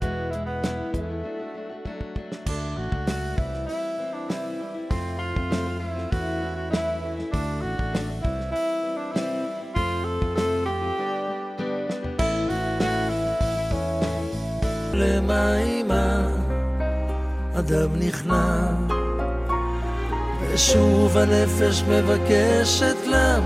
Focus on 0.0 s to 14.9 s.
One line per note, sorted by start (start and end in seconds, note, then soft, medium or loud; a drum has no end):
0.00 0.81 E1 medium
0.00 0.32 E2 medium
0.00 0.32 B2 medium
0.00 0.30 E3 medium
0.00 0.31 G#3 medium
0.00 0.33 B3 medium
0.00 0.33 E4 medium
0.00 0.32 F#4 medium
0.00 kick loud
0.00 closed hi-hat medium
0.31 0.62 E3 medium
0.31 0.62 G#3 medium
0.31 0.62 B3 medium
0.31 0.45 E4 medium
0.31 closed hi-hat medium
0.35 0.63 E4 medium
0.46 0.90 B3 medium
0.62 0.93 E2 medium
0.62 0.93 B2 medium
0.62 0.91 E3 medium
0.62 0.93 G#3 medium
0.62 0.94 B3 medium
0.62 0.94 E4 medium
0.62 snare loud
0.62 closed hi-hat medium
0.93 1.21 E2 medium
0.93 1.08 E3 medium
0.93 1.09 G#3 soft
0.93 2.12 A3 medium
0.93 1.09 B3 medium
0.93 1.07 E4 medium
0.93 kick medium
0.93 closed hi-hat medium
1.09 1.22 E3 soft
1.09 1.23 G#3 soft
1.09 1.24 B3 medium
1.09 1.24 E4 soft
1.23 1.39 F#3 medium
1.23 1.39 A3 medium
1.23 1.40 D4 medium
1.23 1.38 F#4 medium
1.39 1.54 A3 soft
1.39 1.55 D4 soft
1.39 1.55 F#4 soft
1.54 1.70 F#3 medium
1.54 1.70 A3 medium
1.54 1.70 D4 medium
1.54 1.68 F#4 medium
1.69 1.85 A3 soft
1.69 1.86 D4 medium
1.69 1.85 F#4 medium
1.85 2.14 F#3 medium
1.85 2.15 A3 medium
1.85 2.17 D4 loud
1.85 2.17 F#4 loud
1.85 kick medium
2.01 kick medium
2.15 2.46 F#3 medium
2.15 2.46 A3 medium
2.15 2.46 D4 medium
2.15 2.47 F#4 medium
2.15 kick medium
2.32 snare medium
2.46 2.74 D2 medium
2.46 2.92 D3 medium
2.46 2.93 A3 medium
2.46 2.78 D4 medium
2.46 2.92 D4 medium
2.46 2.90 F#4 medium
2.46 kick loud
2.46 crash loud
2.77 2.91 A1 loud
2.77 3.38 F#4 medium
2.91 3.33 C#2 medium
2.91 3.07 A3 soft
2.91 3.08 D4 medium
2.91 3.07 F#4 medium
2.91 kick medium
3.07 3.37 A3 medium
3.07 3.38 D4 medium
3.07 3.39 F#4 medium
3.07 snare loud
3.07 open hi-hat medium
3.36 3.65 C2 medium
3.36 3.96 E3 soft
3.36 3.98 G3 medium
3.36 3.99 C4 medium
3.36 3.66 E4 medium
3.36 3.99 E4 medium
3.36 kick loud
3.54 snare soft
3.66 4.15 E4 medium
3.66 open hi-hat medium
3.97 4.28 E3 medium
3.97 4.28 G3 medium
3.97 4.29 C4 medium
3.97 4.29 E4 medium
4.14 4.31 D4 medium
4.28 4.59 C3 medium
4.28 4.58 E3 medium
4.28 4.59 G3 medium
4.28 4.60 C4 medium
4.28 4.76 E4 medium
4.28 4.61 E4 medium
4.28 snare loud
4.28 open hi-hat medium
4.59 4.75 E3 medium
4.59 4.76 G3 medium
4.59 4.74 C4 medium
4.59 4.73 E4 medium
4.74 4.91 G3 soft
4.74 4.90 C4 soft
4.74 4.90 E4 soft
4.89 5.36 F2 medium
4.89 5.32 F2 loud
4.89 5.36 C3 medium
4.89 5.36 F3 medium
4.89 5.36 A3 medium
4.89 5.18 C4 medium
4.89 5.35 C4 medium
4.89 5.34 F4 medium
4.89 kick loud
4.89 open hi-hat medium
5.19 5.77 F4 loud
5.35 6.05 F2 medium
5.35 5.49 F3 soft
5.35 5.49 A3 soft
5.35 5.50 C4 medium
5.35 5.50 F4 medium
5.35 kick medium
5.49 5.66 F2 medium
5.49 5.66 C3 medium
5.49 5.66 F3 medium
5.49 5.66 A3 medium
5.49 5.66 C4 medium
5.49 5.64 F4 medium
5.49 snare loud
5.49 open hi-hat medium
5.65 5.79 F3 soft
5.65 5.80 A3 soft
5.65 5.81 C4 soft
5.65 5.81 F4 soft
5.79 5.96 F3 medium
5.79 5.96 A3 medium
5.79 5.95 C4 medium
5.79 6.12 E4 medium
5.84 5.93 F4 medium
5.94 6.10 A3 soft
5.94 6.12 C4 soft
5.94 6.11 F4 soft
5.94 snare soft
5.98 6.10 F3 soft
6.10 7.21 E2 medium
6.10 6.40 E3 medium
6.10 6.41 A3 medium
6.10 6.42 C#4 medium
6.10 6.43 E4 medium
6.10 6.55 F#4 loud
6.10 kick loud
6.10 open hi-hat medium
6.41 6.70 E3 medium
6.41 6.71 A3 medium
6.41 6.72 C#4 medium
6.41 6.73 E4 medium
6.55 6.70 F#4 medium
6.70 7.00 E3 medium
6.70 7.01 A3 medium
6.70 7.02 C#4 medium
6.70 7.14 E4 medium
6.70 7.03 E4 loud
6.70 snare loud
6.70 open hi-hat soft
7.01 7.18 E3 medium
7.01 7.18 A3 medium
7.01 7.16 C#4 medium
7.01 7.15 E4 medium
7.16 7.31 A3 soft
7.16 7.32 C#4 soft
7.16 7.33 E4 medium
7.16 snare soft
7.31 7.61 D2 loud
7.31 7.78 D3 medium
7.31 7.79 A3 medium
7.31 7.63 D4 medium
7.31 7.77 D4 medium
7.31 7.76 F#4 medium
7.31 kick loud
7.31 open hi-hat medium
7.61 7.78 A1 loud
7.61 7.97 F#4 loud
7.77 8.20 A1 medium
7.77 7.92 A3 soft
7.77 7.93 D4 medium
7.77 7.93 F#4 medium
7.77 kick medium
7.93 8.09 D3 medium
7.93 8.09 A3 medium
7.93 8.09 D4 medium
7.93 8.06 F#4 medium
7.93 snare loud
7.93 open hi-hat medium
8.07 8.23 A3 soft
8.07 8.24 D4 soft
8.07 8.24 F#4 medium
8.21 8.52 C2 medium
8.21 8.82 E3 medium
8.21 8.83 G3 medium
8.21 8.85 C4 medium
8.21 8.51 E4 medium
8.21 kick loud
8.25 8.85 E4 medium
8.40 snare soft
8.51 8.99 E4 loud
8.56 open hi-hat medium
8.83 9.13 E3 medium
8.83 9.14 G3 medium
8.83 9.14 C4 medium
8.83 9.14 E4 medium
8.97 9.13 D4 medium
9.12 9.45 C3 medium
9.12 9.42 E3 medium
9.12 9.43 G3 medium
9.12 9.44 C4 medium
9.12 9.60 E4 medium
9.12 9.46 E4 medium
9.12 open hi-hat medium
9.16 snare loud
9.43 9.60 E3 medium
9.43 9.61 G3 medium
9.43 9.60 C4 medium
9.43 9.58 E4 medium
9.59 9.76 G3 soft
9.59 9.76 C4 medium
9.59 9.76 E4 medium
9.75 10.21 F2 medium
9.75 10.17 F2 loud
9.75 10.22 C3 medium
9.75 10.22 F3 medium
9.75 10.21 A3 medium
9.75 10.20 C4 medium
9.75 10.06 F4 loud
9.75 10.19 F4 medium
9.75 kick loud
9.75 open hi-hat medium
10.04 10.35 A4 loud
10.20 10.90 F2 medium
10.20 10.35 F3 soft
10.20 10.35 A3 medium
10.20 10.36 C4 medium
10.20 10.36 F4 medium
10.20 kick medium
10.35 10.66 F2 medium
10.35 10.67 C3 medium
10.35 10.64 F3 medium
10.35 10.66 A3 medium
10.35 10.67 C4 medium
10.35 10.68 F4 medium
10.35 10.64 A4 loud
10.35 snare loud
10.35 open hi-hat medium
10.65 10.82 F3 medium
10.65 10.82 A3 medium
10.65 10.82 C4 medium
10.65 10.80 F4 medium
10.65 11.84 G4 loud
10.81 10.98 F3 soft
10.81 10.98 A3 soft
10.81 10.98 C4 soft
10.81 10.97 F4 soft
10.97 11.28 G2 medium
10.97 11.28 D3 medium
10.97 11.26 G3 medium
10.97 11.27 B3 medium
10.97 11.28 D4 medium
10.97 11.29 G4 medium
11.27 11.57 G3 medium
11.27 11.58 B3 medium
11.27 11.58 D4 medium
11.27 11.59 G4 medium
11.58 11.88 G2 loud
11.58 11.89 D3 loud
11.58 11.87 G3 loud
11.58 11.88 B3 loud
11.58 11.89 D4 loud
11.58 11.89 G4 loud
11.58 high tom medium
11.88 12.04 G3 medium
11.88 12.04 B3 medium
11.88 12.03 D4 medium
11.88 12.01 G4 medium
11.88 snare medium
12.02 12.19 G3 soft
12.02 12.19 B3 medium
12.02 12.19 D4 medium
12.02 12.18 G4 medium
12.02 floor tom medium
12.18 12.46 A1 medium
12.18 12.49 A2 medium
12.18 12.47 E3 medium
12.18 12.49 A3 medium
12.18 12.50 C#4 medium
12.18 12.50 E4 loud
12.18 12.50 E4 medium
12.18 kick loud
12.18 crash loud
12.48 13.32 A1 medium
12.48 12.79 E3 medium
12.48 12.80 A3 medium
12.48 12.80 C#4 medium
12.48 12.81 E4 medium
12.48 12.79 F#4 loud
12.48 open hi-hat medium
12.80 13.10 A2 medium
12.80 13.09 E3 medium
12.80 13.10 A3 medium
12.80 13.11 C#4 medium
12.80 13.11 E4 medium
12.80 13.11 F#4 loud
12.80 snare loud
12.80 open hi-hat medium
13.09 13.25 E3 medium
13.09 13.26 A3 medium
13.09 13.26 C#4 medium
13.09 13.74 E4 loud
13.09 open hi-hat medium
13.14 13.24 E4 medium
13.25 13.57 A3 soft
13.25 13.56 C#4 medium
13.25 13.54 E4 medium
13.25 snare soft
13.41 13.68 A1 medium
13.41 kick medium
13.41 open hi-hat loud
13.55 13.70 A3 soft
13.55 13.71 C#4 soft
13.55 13.71 E4 medium
13.55 snare soft
13.70 14.25 E2 medium
13.70 14.00 E3 medium
13.70 14.01 A3 medium
13.70 14.32 C#4 medium
13.70 14.01 C#4 medium
13.70 14.02 E4 medium
13.70 kick medium
13.70 open hi-hat medium
14.01 14.16 A2 medium
14.01 14.17 E3 medium
14.01 14.17 A3 medium
14.01 14.16 C#4 loud
14.01 14.15 E4 medium
14.01 snare loud
14.01 open hi-hat medium
14.16 14.31 A3 soft
14.16 14.32 C#4 soft
14.16 14.31 E4 medium
14.31 14.60 A1 loud
14.31 14.62 E3 medium
14.31 14.62 A3 medium
14.31 14.63 C#4 medium
14.31 14.63 E4 medium
14.31 open hi-hat medium
14.62 14.94 A1 loud
14.62 14.92 A2 medium
14.62 14.91 D3 medium
14.62 14.92 A3 medium
14.62 14.93 D4 medium
14.62 14.94 E4 medium
14.62 14.93 F#4 medium
14.62 kick loud
14.62 open hi-hat medium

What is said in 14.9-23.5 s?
למימה. אדם נכנע. ושוב הנפש מבקשת לה